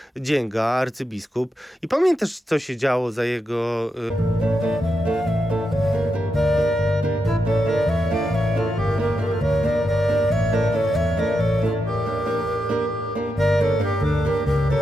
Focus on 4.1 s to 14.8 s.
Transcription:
Already playing: A#4
4.18 A1 A4
4.41 A3 C#4 E4 A4 C#5
4.61 A3 C#4 E4 A4 D5
4.82 E2 E5
5.05 A3 C#4 E4 A4 F5
5.27 A1 E5
5.50 A3 C#4 E4 A4
5.72 G1 C#5
5.92 A#3 D4 G4 A#4
6.13 A#3 D4 G4 A#4
6.34 D2 A#4 D5
6.56 A#3 D4 G4 A#4
6.79 G1
7.03 A#3 D4 G4 A#4
7.24 A1 E4 A4
7.45 A3 C#4 E4 A4 C#5
7.65 A3 C#4 E4 A4 A#4
7.70 D5
7.87 E2 C#5 E5
8.10 A3 C#4 E4 A4 D5 F5
8.30 A1 C#5
8.35 E5
8.55 A3 C#4 E4 F4 A4
8.77 G1 G4 A#4
8.98 A#3 D4 G4 A#4
9.18 A#3 D4 F4 G4 A4 A#4
9.26 G4 A#4
9.31 F4 A4
9.41 D2 A#4 C#5
9.63 A#3 D4 G4 A#4 D5
9.85 G1 A#4 D5
10.09 A#3 D4 G4 A#4
10.30 A1 C#5 E5
10.52 A3 C#4 E4 A4 A#4 D5
10.72 A3 C#4 E4 A4 C#5
10.95 E2 C#5 E5
11.17 A3 C#4 E4 A4 A#4 D5
11.38 A1 A4 C#5
11.61 A3 C#4 E4 F4 A4
11.87 G4 A#4
12.06 A#3 D4 G4 A#4
12.26 A#3 D4 G4 A#4
12.69 A#3 D4 G4 A#4
13.15 A#3 D4 G4 A#4
13.37 G1 A#4 D5
13.60 A#3 D4 G4 A4 A#4 C#5
13.79 A#3 D4 G4 A#4
13.84 G4
14.01 D2 D4 A4
14.25 A#3 D4 G4 A#4
14.46 C#2 G4 A#4
14.70 A#3 D4 G4 A4 A#4 C#5

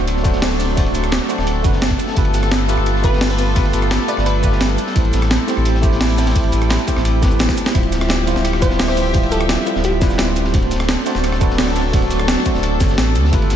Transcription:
Already playing: F#3 A3 C4 D4 F#4 A4 C5
0.00 D1
0.07 closed hi-hat, ride
0.17 snare
0.23 A3 D4 F#4 C5, kick, closed hi-hat, ride, shaker
0.33 snare
0.42 snare, closed hi-hat, open hi-hat
0.51 snare, closed hi-hat
0.60 snare, closed hi-hat, ride, shaker
0.76 D1 A3 D4 F#4 C5, kick, closed hi-hat, ride
0.86 ride
0.95 D1, closed hi-hat, ride, shaker
1.04 cross-stick, closed hi-hat, shaker
1.12 snare, closed hi-hat, ride
1.21 snare
1.29 A3 D4 F#4 C5, closed hi-hat, ride, shaker
1.38 D1, cross-stick, snare
1.47 closed hi-hat, ride
1.63 F#1 A3 D4 F#4 B4, kick, closed hi-hat, ride, shaker
1.73 snare
1.82 snare, closed hi-hat, ride
1.91 kick, closed hi-hat
1.99 closed hi-hat, ride, shaker
2.08 snare
2.15 G1 G3 A3 B3 F4 G4 B4, kick, closed hi-hat, ride
2.25 ride
2.34 snare, closed hi-hat, ride, shaker
2.43 cross-stick, snare, closed hi-hat, shaker
2.51 snare, closed hi-hat, ride
2.68 A3 F4 G4 B4, snare, closed hi-hat, ride, shaker
2.78 G1, cross-stick
2.86 closed hi-hat, ride
2.96 snare
3.02 A3 F4 G4 B4, kick, closed hi-hat, ride, shaker
3.13 snare
3.21 snare, closed hi-hat, open hi-hat
3.30 B4, snare, closed hi-hat
3.39 snare, closed hi-hat, ride, shaker
3.55 G1 A3 F4 G4 B4, kick, closed hi-hat, ride
3.65 ride
3.73 G1, closed hi-hat, ride, shaker
3.82 cross-stick, closed hi-hat, shaker
3.91 snare, closed hi-hat, ride
4.00 snare
4.08 A3 F4 G4 B4 D5, closed hi-hat, ride, shaker
4.17 G1, cross-stick, snare
4.26 B4, closed hi-hat, ride
4.43 A3 F4 G4 B4, kick, closed hi-hat, ride, shaker
4.52 snare
4.60 snare, closed hi-hat, ride
4.70 closed hi-hat
4.78 C4 E4, closed hi-hat, ride, shaker
4.87 snare
4.95 A1 A3 E4 G4 C5, kick, closed hi-hat, ride
5.05 ride
5.13 A1, snare, closed hi-hat, ride, shaker
5.22 cross-stick, snare, closed hi-hat, shaker
5.31 snare, closed hi-hat, ride
5.48 A3 E4 G4 C5, snare, closed hi-hat, ride, shaker
5.57 A1, cross-stick
5.65 closed hi-hat, ride
5.75 snare
5.82 A3 E4 G4 C5, kick, closed hi-hat, ride, shaker
5.92 snare
6.01 snare, closed hi-hat, open hi-hat
6.09 snare, closed hi-hat
6.18 snare, closed hi-hat, ride, shaker
6.26 snare, ride
6.34 A1 A3 E4 G4 C5, kick, closed hi-hat, ride
6.44 ride
6.52 A1, closed hi-hat, ride, shaker
6.62 cross-stick, closed hi-hat, shaker
6.70 snare, closed hi-hat, ride
6.79 snare, closed hi-hat
6.87 A3 E4 G4 C5, kick, closed hi-hat, ride, shaker
6.96 A1, cross-stick, snare
7.05 closed hi-hat, ride
7.21 A3 E4 G4 B4, kick, snare, closed hi-hat, ride, shaker
7.31 A1, shaker
7.39 snare, closed hi-hat, ride
7.49 kick, snare, closed hi-hat
7.58 closed hi-hat, ride, shaker
7.66 snare, closed hi-hat
7.73 D1 F3 G3 C4 E4 F4 G4 C5 E5, kick, closed hi-hat, ride
7.83 ride
7.92 snare, closed hi-hat, ride, shaker
8.01 cross-stick, snare, shaker
8.09 snare, closed hi-hat, ride
8.27 G3 E4 F4 C5, snare, closed hi-hat, ride, shaker
8.36 D1, snare
8.45 cross-stick, closed hi-hat, ride
8.53 cross-stick, snare
8.61 G3 E4 F4 B4 C5, kick, closed hi-hat, ride, shaker
8.70 snare
8.79 snare, closed hi-hat, open hi-hat
8.88 C5, cross-stick, snare
8.97 snare, closed hi-hat, ride, shaker
9.13 D1 G3 E4 F4 C5, kick, closed hi-hat, ride
9.23 ride
9.32 D1 A4, closed hi-hat, ride, shaker
9.41 cross-stick, shaker
9.49 snare, closed hi-hat, ride
9.58 snare
9.66 G3 E4 F4 C5, closed hi-hat, ride, shaker
9.76 D1, snare
9.84 G4, closed hi-hat, ride
10.00 G3 E4 F4 B4, kick, snare, closed hi-hat, ride, shaker
10.10 snare, shaker
10.18 snare, closed hi-hat, ride
10.36 closed hi-hat, ride, shaker
10.44 snare
10.52 D1 F#3 A3 D4 F#4 A4 C5, kick, closed hi-hat, ride
10.62 ride
10.71 D1, snare, closed hi-hat, ride, shaker
10.80 cross-stick, snare, shaker
10.89 snare, closed hi-hat, ride
11.06 A3 D4 F#4 C5, snare, closed hi-hat, ride, shaker
11.15 D1, snare
11.24 cross-stick, closed hi-hat, ride
11.32 cross-stick, snare
11.40 A3 D4 F#4 B4, kick, closed hi-hat, ride, shaker
11.50 snare
11.58 snare, closed hi-hat, open hi-hat
11.67 cross-stick, snare
11.76 snare, closed hi-hat, ride, shaker
11.92 D1 A3 D4 F#4 C5, kick, closed hi-hat, ride
12.02 ride
12.11 D1, closed hi-hat, ride, shaker
12.19 cross-stick, shaker
12.28 snare, closed hi-hat, ride
12.37 snare
12.45 A3 D4 F#4 C5, kick, closed hi-hat, ride, shaker
12.54 D1, snare
12.63 closed hi-hat, ride
12.80 F#1, kick, snare, closed hi-hat, ride, shaker
12.89 snare, shaker
12.98 A1, snare, closed hi-hat, ride
13.15 D2, closed hi-hat, ride, shaker
13.25 snare
13.32 G1 G3 A3 B3 F4 G4 B4, kick, closed hi-hat, ride
13.42 ride
13.50 snare, closed hi-hat, ride, shaker

